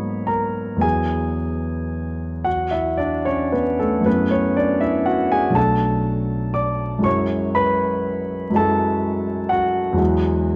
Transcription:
grand piano
Already playing: G#2 F#3 A#3 B3 D#4 B4 C#5 B5 C#6
0.27 A#4 A#5
0.76 E2 F#3 B3
0.81 E4 G#4 G#5
2.44 F#4 F#5
2.71 E4 E5
2.98 D4 D5
3.25 C#4 C#5
3.52 B3 B4
3.79 A3 A4
4.01 F#2 F#3 A3
4.05 B3 C#4 E4 B4
4.31 C#4 C#5
4.57 D4 D5
4.81 E4 E5
5.06 F#4 F#5
5.32 G#4 G#5
5.50 B1 F#3 A3
5.54 D4 F#4 A4 A5
6.54 D5 D6
6.99 F#2 F#3 G#3
7.03 E4 F#4 C#5 C#6
7.55 B4 B5
8.50 F#2 F#3 G#3
8.54 E4 F#4 A4 A5
9.49 F#4 F#5
9.93 E2 F#3 G#3
9.97 E4 F#4

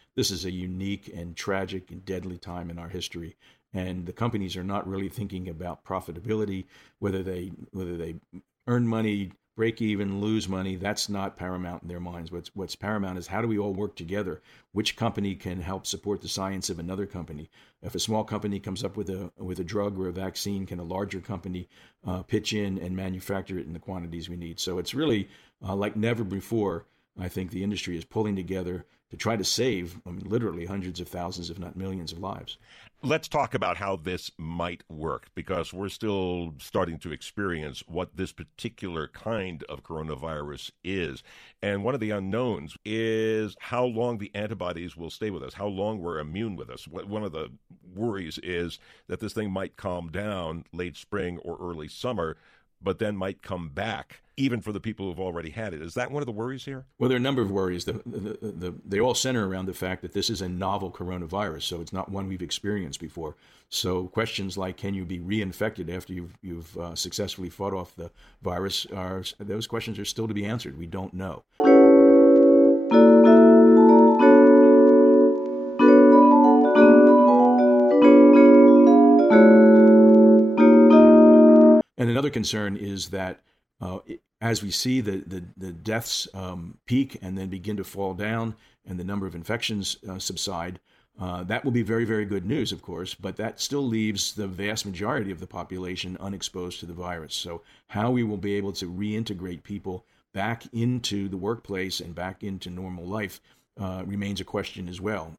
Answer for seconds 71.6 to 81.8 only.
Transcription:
vibraphone
Already playing: A4 F#5
71.64 C#4 E4 G4 B4 C#5
72.91 A#3 E4 F#4 A4 D5
73.24 A#3 E4 F#4 A4 E5
73.77 A5
73.89 D5 A#5
74.08 A5
74.19 B3 D4 F#4 A4 C#5
75.79 B3 D4 F#4 A4 B4
75.88 C#5
76.12 D5 B5
76.31 C#5 A5
76.44 A4 F#5
76.64 F#4 D5
76.75 A#3 D4 F#4 G#4 D5
76.82 B3
77.08 D5 B5
77.27 B4 G#5
77.39 F#5
77.59 F#4 D5
77.91 D4 B4
78.02 B3 D4 F4 G#4 C#5
78.33 B3 D4 F4 G#4 C#5
78.67 F4 C#5
78.87 G#4 F5
79.19 F4 D5
79.30 A3 E4 F#4 G#4 C#5
80.57 A#3 D#4 F4 G4 C#5
80.90 A#3 D#4 F4 G4 D#5

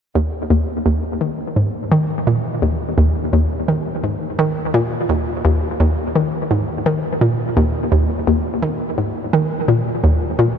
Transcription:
synth arpeggio sound
0.15 D#2
0.50 D#2
0.86 D#2
1.21 D#3
1.56 G#2
1.92 D#3
2.27 A#2
2.62 D#2
2.98 D#2
3.33 D#2
3.68 D#3
4.03 G#2
4.39 D#3
4.74 A#2
5.09 D#2
5.45 D#2
5.80 D#2
6.15 D#3
6.51 G#2
6.86 D#3
7.21 A#2
7.57 D#2
7.92 D#2
8.27 D#2
8.62 D#3
8.98 G#2
9.33 D#3
9.68 A#2
10.04 D#2
10.39 A#2

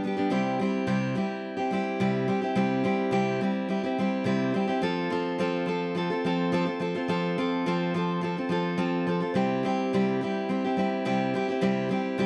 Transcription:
steel-string acoustic guitar
0.04 G3 B3 D4 G4
0.17 G3 B3 D4 G4
0.30 C3 G3 C4 E4 G4
0.59 G3 C4 E4 G4
0.87 C3 G3 C4 E4 G4
1.15 G3 C4 E4 G4
1.57 C4 E4 G4
1.71 G3 C4 E4 G4
2.00 C3 G3 C4 E4 G4
2.28 G3 C4 E4 G4
2.42 C4 E4 G4
2.55 C3 G3 C4 E4 G4
2.84 G3 C4 E4 G4
3.11 C3 G3 C4 E4 G4
3.41 G3 C4 E4 G4
3.69 G3 C4 E4 G4
3.83 C4 E4 G4
3.98 G3 C4 E4 G4
4.24 C3 G3 C4 E4 G4
4.54 G3 C4 E4 G4
4.67 C4 E4 G4
4.82 F3 C4 F4 A4
5.10 F3 C4 F4 A4
5.38 F3 C4 F4 A4
5.66 F3 C4 F4 A4
5.95 F3 C4 F4 A4
6.10 C4 F4 A4
6.25 F3 C4 F4 A4
6.52 F3 C4 F4 A4
6.65 C4 F4 A4
6.80 F3 C4 F4 A4
6.95 C4 F4 A4
7.08 F3 C4 F4 A4
7.38 F3 C4 F4 A4
7.66 F3 C4 F4 A4
7.94 F3 C4 F4 A4
8.21 F3 C4 F4 A4
8.37 C4 F4 A4
8.49 F3 C4 F4 A4
8.77 F3 C4 F4 A4
9.07 F3 C4 F4 A4
9.20 C4 F4 A4
9.34 C3 G3 C4 E4 G4
9.63 G3 C4 E4 G4
9.93 C3 G3 C4 E4 G4
10.21 G3 C4 E4 G4
10.49 G3 C4 E4 G4
10.64 C4 E4 G4
10.77 G3 C4 E4 G4
11.05 C3 G3 C4 E4 G4
11.34 G3 C4 E4 G4
11.48 C4 E4 G4
11.61 C3 G3 C4 E4 G4
11.89 G3 C4 E4 G4
12.18 C3 G3 C4 E4 G4

